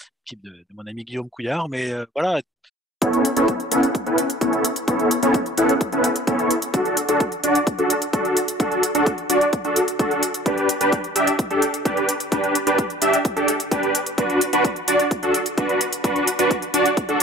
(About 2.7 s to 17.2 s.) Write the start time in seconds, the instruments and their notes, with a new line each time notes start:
3.02 supersaw synth B3 C#4 E4 A4 C#5, kick, closed hi-hat
3.13 closed hi-hat
3.25 closed hi-hat
3.37 supersaw synth B3 C#4 E4 A4 C#5, closed hi-hat
3.48 kick, closed hi-hat
3.60 closed hi-hat
3.71 supersaw synth B3 C#4 E4 A4 F#5, closed hi-hat
3.83 closed hi-hat
3.95 kick, closed hi-hat
4.06 supersaw synth B3 C#4 E4 A4 B4, closed hi-hat
4.18 closed hi-hat
4.30 closed hi-hat
4.41 supersaw synth B3 C#4 E4 A4 C#5, kick, closed hi-hat
4.53 closed hi-hat
4.65 closed hi-hat
4.76 closed hi-hat
4.88 supersaw synth B3 C#4 E4 A4 C#5, kick, closed hi-hat
4.99 closed hi-hat
5.11 closed hi-hat
5.23 supersaw synth B3 C#4 E4 A4 C#5, closed hi-hat
5.34 kick, closed hi-hat
5.46 closed hi-hat
5.58 supersaw synth B3 C#4 E4 A4 F#5, closed hi-hat
5.69 closed hi-hat
5.81 kick, closed hi-hat
5.92 supersaw synth B3 C#4 E4 A4 B4, closed hi-hat
6.04 closed hi-hat
6.16 closed hi-hat
6.27 supersaw synth B3 C#4 E4 A4 C#5, kick, closed hi-hat
6.39 closed hi-hat
6.51 closed hi-hat
6.62 closed hi-hat
6.74 supersaw synth D4 F#4 A4, kick, closed hi-hat
6.85 closed hi-hat
6.97 closed hi-hat
7.09 supersaw synth D4 F#4 A4, closed hi-hat
7.20 kick, closed hi-hat
7.32 closed hi-hat
7.44 supersaw synth D4 F#4 D5, closed hi-hat
7.55 closed hi-hat
7.67 kick, closed hi-hat
7.78 supersaw synth D4 F#4 A4, closed hi-hat
7.90 closed hi-hat
8.02 closed hi-hat
8.13 supersaw synth D4 F#4 A4, kick, closed hi-hat
8.25 closed hi-hat
8.37 closed hi-hat
8.48 closed hi-hat
8.60 supersaw synth D4 F#4 A4, kick, closed hi-hat
8.72 closed hi-hat
8.83 closed hi-hat
8.95 supersaw synth D4 F#4 A4, closed hi-hat
9.06 kick, closed hi-hat
9.18 closed hi-hat
9.30 supersaw synth D4 F#4 D5, closed hi-hat
9.41 closed hi-hat
9.53 kick, closed hi-hat
9.65 supersaw synth D4 F#4 A4, closed hi-hat
9.76 closed hi-hat
9.88 closed hi-hat
9.99 supersaw synth D4 F#4 A4, kick, closed hi-hat
10.11 closed hi-hat
10.23 closed hi-hat
10.34 closed hi-hat
10.46 supersaw synth D4 G4 B4, kick, closed hi-hat
10.58 closed hi-hat
10.69 closed hi-hat
10.81 supersaw synth D4 G4 B4, closed hi-hat
10.92 kick, closed hi-hat
11.04 closed hi-hat
11.16 supersaw synth D4 G4 E5, closed hi-hat
11.27 closed hi-hat
11.39 kick, closed hi-hat
11.50 supersaw synth D4 G4 A4, closed hi-hat
11.62 closed hi-hat
11.74 closed hi-hat
11.85 supersaw synth D4 G4 B4, kick, closed hi-hat
11.97 closed hi-hat
12.09 closed hi-hat
12.20 closed hi-hat
12.32 supersaw synth D4 G4 B4, kick, closed hi-hat
12.44 closed hi-hat
12.55 closed hi-hat
12.67 supersaw synth D4 G4 B4, closed hi-hat
12.78 kick, closed hi-hat
12.90 closed hi-hat
13.02 supersaw synth D4 G4 E5, closed hi-hat
13.13 closed hi-hat
13.25 kick, closed hi-hat
13.37 supersaw synth D4 G4 A4, closed hi-hat
13.48 closed hi-hat
13.60 closed hi-hat
13.71 supersaw synth D4 G4 B4, kick, closed hi-hat
13.83 closed hi-hat
13.95 closed hi-hat
14.06 closed hi-hat
14.18 supersaw synth D4 F#4 B4, kick, closed hi-hat
14.30 closed hi-hat
14.41 closed hi-hat
14.53 supersaw synth D4 F#4 B4, closed hi-hat
14.65 kick, closed hi-hat
14.76 closed hi-hat
14.88 supersaw synth D4 F#4 D5, closed hi-hat
14.99 closed hi-hat
15.11 kick, closed hi-hat
15.23 supersaw synth D4 F#4 A4, closed hi-hat
15.34 closed hi-hat
15.46 closed hi-hat
15.58 supersaw synth D4 F#4 B4, kick, closed hi-hat
15.69 closed hi-hat
15.81 closed hi-hat
15.93 closed hi-hat
16.04 supersaw synth D4 F#4 B4, kick, closed hi-hat
16.16 closed hi-hat
16.27 closed hi-hat
16.39 supersaw synth D4 F#4 B4, closed hi-hat
16.51 kick, closed hi-hat
16.62 closed hi-hat
16.74 supersaw synth D4 F#4 D5, closed hi-hat
16.86 closed hi-hat
16.97 kick, closed hi-hat
17.09 supersaw synth D4 F#4 A4, closed hi-hat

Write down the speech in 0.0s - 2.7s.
équipe de, de, mon ami Guillaume Couillard. Mais euh, voilà.